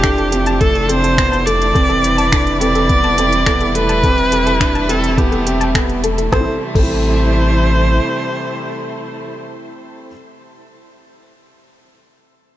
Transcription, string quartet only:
Already playing: C3 E3 F3 A3 D4
1.75 G3 E4 B4
4.03 A3
6.32 C3 E3 G3 A3 E4

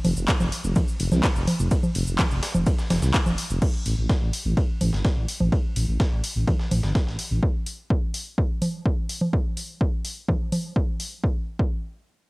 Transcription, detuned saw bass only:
0.04 F1
0.16 F1
0.40 F1
0.64 F1
1.00 F1
1.12 C2
1.36 F1
1.59 F1
1.95 F1
2.07 F1
2.31 F1
2.55 F1
2.90 F1
3.02 C2
3.26 F1
3.50 F1
3.86 A1
3.98 A1
4.22 A1
4.45 A1
4.81 A1
4.93 G1
5.17 A1
5.40 A1
5.76 A1
5.88 A1
6.12 A1
6.36 A1
6.71 A1
6.83 G1
7.07 A1
7.31 A1

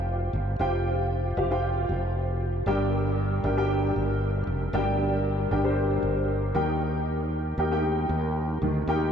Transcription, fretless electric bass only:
Already playing: F1
0.33 G1
0.59 F1
1.37 F1
1.89 F1
2.66 G1
3.44 G1
3.96 G1
4.47 F1
4.73 G1
5.51 G1
6.03 G1
6.55 D#2
7.58 D#2
8.09 D#2
8.62 D2
8.87 D#2

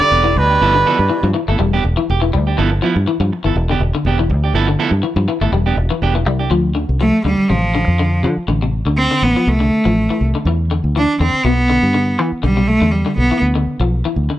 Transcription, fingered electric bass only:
0.11 E1
0.36 D2
0.61 G1
0.99 G2
1.23 G2
1.48 G1
1.59 E1
1.84 E1
2.10 E1
2.33 D2
2.59 G1
2.96 G2
3.20 G2
3.45 G1
3.56 E1
3.80 E1
4.05 E1
4.30 D2
4.54 G1
4.91 G2
5.16 G2
5.41 G1
5.52 E1
5.77 E1
6.02 E1
6.26 C2
6.50 D2
6.89 C2
7.25 D2
7.39 muted fingered electric bass stroke
7.50 A1
7.88 F2
8.23 D3
8.37 muted fingered electric bass stroke
8.48 A1
8.86 D2
9.22 A1
9.47 C2
9.86 A1
10.21 C2
10.45 E2
10.84 D2
11.20 E2
11.34 muted fingered electric bass stroke
11.44 B1
11.83 G2
12.19 E3
12.32 muted fingered electric bass stroke
12.44 B1
12.81 E2
13.18 B1
13.31 muted fingered electric bass stroke
13.42 D2
13.67 muted fingered electric bass stroke
13.80 B1
14.06 muted fingered electric bass stroke
14.16 D2

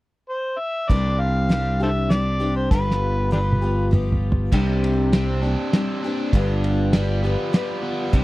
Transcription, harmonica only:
0.30 C5
0.58 E5
0.89 D5
1.20 F5
1.83 A4 C5 E5
2.12 D5
2.56 C5
2.71 B4
3.33 D4 G4 B4

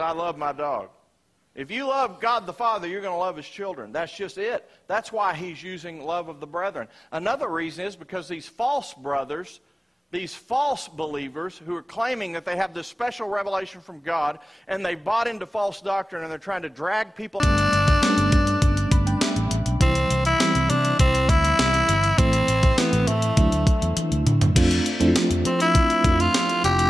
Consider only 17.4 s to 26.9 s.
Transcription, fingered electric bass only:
17.43 G1
17.73 G1
18.17 G1
18.32 G2
18.62 G1
18.91 G1
19.36 A1
19.51 A1
19.66 B1
19.81 C2
20.10 C2
20.55 C2
20.70 C3
21.00 C2
21.29 D2
21.59 C2
21.89 G1
22.18 A1
22.48 A1
22.93 A1
23.08 A2
23.37 D2
23.52 D2
23.82 E2
23.97 muted fingered electric bass stroke
24.12 D2
24.27 D3
24.56 F2
25.01 F2
25.30 F2
25.45 F3
26.04 F2
26.64 F1

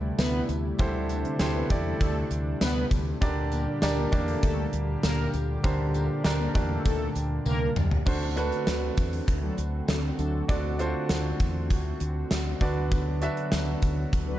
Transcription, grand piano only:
Already playing: D3 E4 G4 A4 B4 C5 D5
0.79 D3 E4 G4 A4 C5
1.39 E4 G4 A4 C5
1.70 E4 G4 A4 D5
3.21 D3 D4 G4 A#4 D5
3.82 D4 G4 A#4 D5
4.12 A#3 D4 G4 D5
5.64 D3 D4 G4 A#4 C5
6.24 D4 G4 A#4 D5
6.54 A#3 D4 G4 D5
8.06 D3 D4 F#4 A4 C5
8.36 D4 F#4 A4 B4
10.48 D3 D4 F#4 A4 D5
10.79 D4 F4 A4 C5
10.86 F#4
12.61 D3 D4 F#4 B4 D5
13.22 D4 F#4 B4 E5

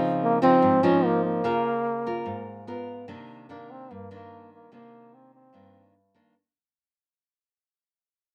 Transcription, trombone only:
0.23 A#3
0.43 C4
0.84 C#4
1.05 A#3
1.25 A#3
3.50 A#3
3.71 C4
3.92 A#3
4.13 A#3
4.53 A#3
4.74 A#3
5.14 C4
5.34 C4

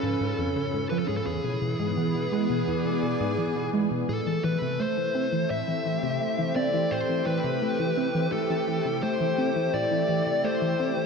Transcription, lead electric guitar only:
Already playing: A4
0.90 B4
0.99 A4
1.08 G#4
1.17 A4
1.26 G#4
4.09 A4
4.44 B4
4.80 C5
5.50 E5
6.56 D5
6.91 C5
7.26 B4
8.32 A4
9.03 C5
9.74 D5
10.44 C5

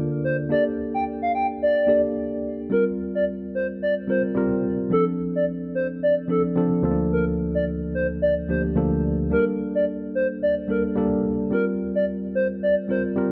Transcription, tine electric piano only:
Already playing: D3 A#3 D4 F4 A4 D5
0.49 A#3 D4 G4 A4 D5
1.87 A#3 D4 G4 A4 D5
2.70 G3 C4 F4 A#4
4.07 G3 C4 F4 A#4
4.35 G3 C4 F4 A#4
4.90 F3 C4 D4 A4
6.28 F3 C4 D4 A4
6.55 F3 C4 D4 A4
6.83 D2 F3 A#3 C4 A4
6.91 D4
8.48 D2 F3 A#3 D4 G4
8.75 D2 F3 A#3 D4 A4
9.30 G3 A#3 D4 G4
9.39 A4
10.68 G3 A#3 D4 A4
10.95 G3 A#3 D4 A4
11.51 G3 C4 F4 A#4
12.88 G3 C4 F4 A#4
13.16 G3 C4 F4 A#4

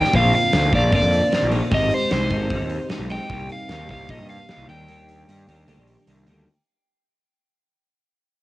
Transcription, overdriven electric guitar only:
Already playing: G5
0.16 F5
0.35 F5
0.75 D5
0.95 D5
1.74 D#5
1.94 C5
2.12 C5
3.12 G5
3.52 F5
3.91 F5
4.10 D#5
4.30 F5
4.70 G5

